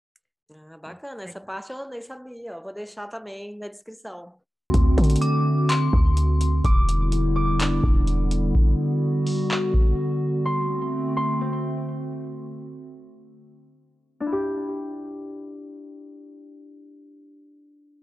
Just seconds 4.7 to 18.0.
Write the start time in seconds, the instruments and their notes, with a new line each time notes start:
Already playing: ambient pad D3 A3 C4 F#4
4.74 808-style bass D2, kick, closed hi-hat
4.98 808-style bass D3, kick, closed hi-hat
5.04 closed hi-hat
5.10 closed hi-hat
5.16 closed hi-hat
5.21 synth bell D6, closed hi-hat
5.69 synth bell C6, clap, closed hi-hat
5.93 808-style bass D2, kick
6.17 closed hi-hat
6.41 closed hi-hat
6.65 808-style bass E1, ambient pad D3 G3 B3 E4, harp D6, kick, closed hi-hat
6.89 closed hi-hat
7.12 closed hi-hat
7.36 harp D6
7.60 harp D4, clap, closed hi-hat
7.84 808-style bass E1, kick
8.07 closed hi-hat
8.31 closed hi-hat
8.55 ambient pad F#4, kick
9.27 open hi-hat
9.51 clap
9.74 kick
10.45 ambient pad A3 C4, harp C6
11.17 harp C6
11.41 harp C4
14.20 harp D4
14.26 harp E4
14.32 harp G4